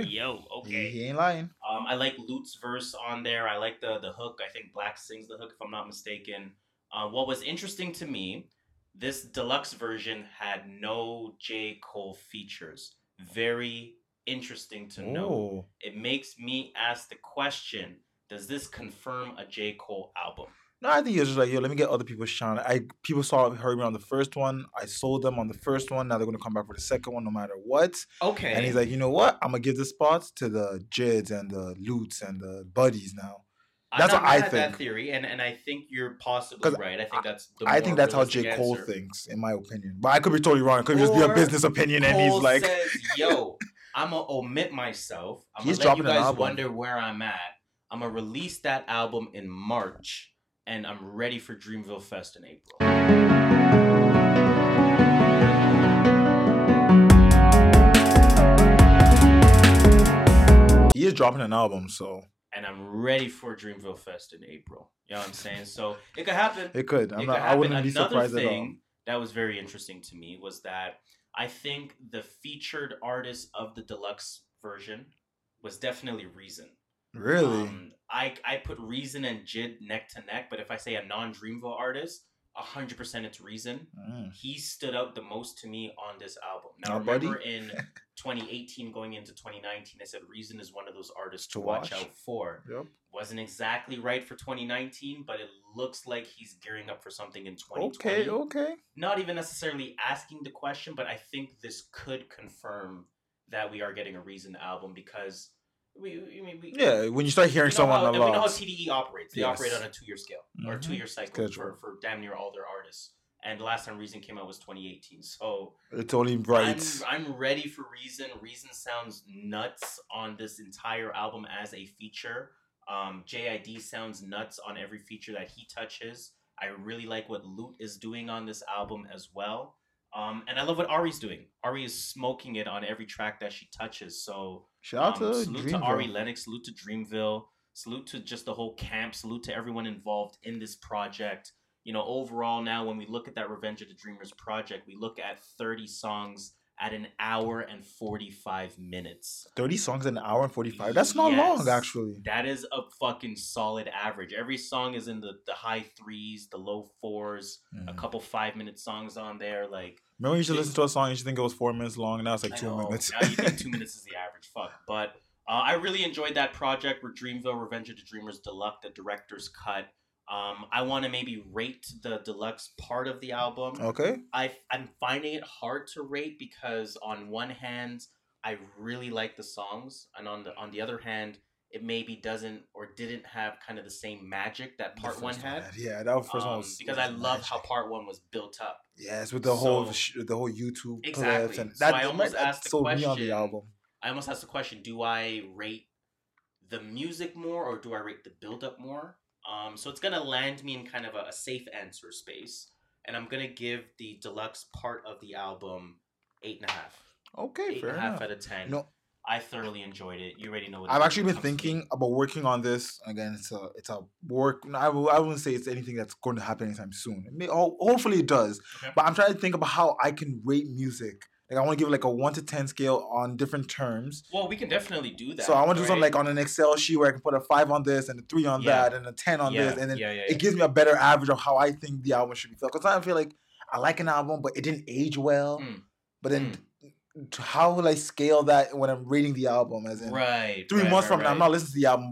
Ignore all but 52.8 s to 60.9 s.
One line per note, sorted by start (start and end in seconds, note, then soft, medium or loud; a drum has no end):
52.80 53.09 F#2 loud
52.80 53.29 C#3 medium
52.80 53.69 C#3 medium
52.80 53.51 F#3 medium
52.80 60.44 F#3 medium
52.80 53.74 A3 loud
52.80 52.88 C#4 medium
52.80 53.69 C#4 medium
52.80 60.44 F#4 medium
52.88 53.72 C#4 medium
53.08 53.27 G#3 loud
53.29 53.72 C#3 medium
53.29 53.48 A3 medium
53.51 53.72 F#3 medium
53.51 53.69 B3 medium
53.72 54.77 B2 medium
53.72 57.07 D3 medium
53.72 54.12 G#3 loud
53.72 57.07 B3 medium
53.93 54.98 D3 medium
54.14 55.18 F#3 medium
54.14 54.45 A3 medium
54.36 55.41 B3 loud
54.47 54.76 B3 medium
54.56 55.62 D4 medium
54.78 54.96 C#4 medium
54.99 55.60 D3 medium
54.99 55.17 B3 medium
55.19 55.81 F#3 medium
55.19 55.38 A3 medium
55.41 56.47 B2 medium
55.41 55.71 B3 loud
55.62 56.67 D3 medium
55.73 55.82 C#4 medium
55.83 56.87 F#3 medium
55.83 56.02 D4 medium
56.04 56.23 B3 medium
56.04 57.10 B3 loud
56.26 57.10 D4 medium
56.47 56.65 A3 medium
56.68 57.10 D3 medium
56.68 56.86 B3 medium
56.89 57.07 F#3 medium
56.89 57.10 F#3 medium
57.10 57.30 F#1 loud
57.10 58.16 F#2 medium
57.10 60.45 C#3 medium
57.10 57.50 F#3 loud
57.10 60.45 C#4 medium
57.10 kick loud
57.10 closed hi-hat medium
57.31 57.65 A1 loud
57.31 58.35 C#3 medium
57.31 57.51 F#5 medium
57.31 closed hi-hat medium
57.52 58.56 F#3 medium
57.52 57.83 G#3 medium
57.52 57.72 F5 loud
57.52 closed hi-hat medium
57.64 57.73 F#2 loud
57.73 57.94 F#1 loud
57.73 58.79 A3 loud
57.73 57.93 F#5 loud
57.73 kick loud
57.73 closed hi-hat medium
57.85 58.14 A3 medium
57.95 59.01 C#4 medium
57.95 snare loud
57.95 closed hi-hat medium
58.00 closed hi-hat medium
58.06 closed hi-hat medium
58.11 closed hi-hat medium
58.16 58.76 F#1 loud
58.16 58.34 B3 medium
58.16 kick loud
58.16 closed hi-hat medium
58.23 closed hi-hat medium
58.30 closed hi-hat medium
58.37 58.98 C#3 loud
58.37 58.55 A3 medium
58.37 58.57 C#5 medium
58.37 closed hi-hat medium
58.58 59.20 F#3 medium
58.58 58.76 G#3 medium
58.58 58.78 F5 medium
58.58 closed hi-hat medium
58.79 58.99 F#1 loud
58.79 59.85 F#2 loud
58.79 59.10 A3 loud
58.79 59.60 F#5 loud
58.79 kick loud
58.79 closed hi-hat medium
59.00 59.41 C#2 loud
59.00 60.04 C#3 medium
59.00 kick loud
59.00 closed hi-hat soft
59.06 closed hi-hat medium
59.11 59.20 B3 medium
59.11 closed hi-hat medium
59.16 closed hi-hat medium
59.21 60.25 F#3 medium
59.21 59.40 C#4 medium
59.21 closed hi-hat medium
59.42 59.76 F#2 loud
59.42 59.61 A3 medium
59.42 60.48 A3 loud
59.42 kick loud
59.42 closed hi-hat medium
59.48 closed hi-hat medium
59.54 closed hi-hat medium
59.59 closed hi-hat medium
59.64 60.48 C#4 medium
59.64 snare loud
59.64 closed hi-hat soft
59.69 closed hi-hat medium
59.75 59.84 C#2 loud
59.75 closed hi-hat medium
59.80 closed hi-hat medium
59.85 60.05 F#1 loud
59.85 60.03 G#3 loud
59.85 kick loud
59.85 closed hi-hat medium
59.92 closed hi-hat medium
59.99 closed hi-hat medium
60.05 60.48 C#3 medium
60.05 60.24 A3 medium
60.05 closed hi-hat medium
60.27 60.47 C#2 loud
60.27 60.48 F#3 medium
60.27 60.45 B3 medium
60.27 kick loud
60.27 open hi-hat medium
60.48 60.68 B1 loud
60.48 60.92 B2 loud
60.48 60.92 D3 medium
60.48 60.92 F#3 medium
60.48 60.88 G#3 loud
60.48 60.92 B3 medium
60.48 60.92 F#4 medium
60.48 kick loud
60.48 closed hi-hat medium
60.69 60.92 B1 loud
60.69 60.92 D3 medium
60.69 60.89 F#5 medium
60.69 closed hi-hat medium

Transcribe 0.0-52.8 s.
like, "Yo, okay." He, he ain't lying. Um, I like Lute's verse on there. I like the the hook. I think 6LACK sings the hook, if I'm not mistaken. Uh, what was interesting to me, this deluxe version had no J Cole features. Very interesting to know. Oh. It makes me ask the question: Does this confirm a J Cole album? No, I think he was just like, yo, let me get other people's shine. I people saw heard me on the first one. I sold them on the first one. Now they're gonna come back for the second one, no matter what. Okay. And he's like, you know what? I'm gonna give the spots to the Jids and the Lutes and the Buddies now. That's what I think. That theory, and and I think you're possibly right. I think that's. The I think that's how J. Cole answer. thinks, in my opinion. But I could be totally wrong. It could just be a business opinion, and he's like, says, "Yo, I'm gonna omit myself. I'm He's gonna let you guys wonder where I'm at. I'm gonna release that album in March, and I'm ready for Dreamville Fest in April.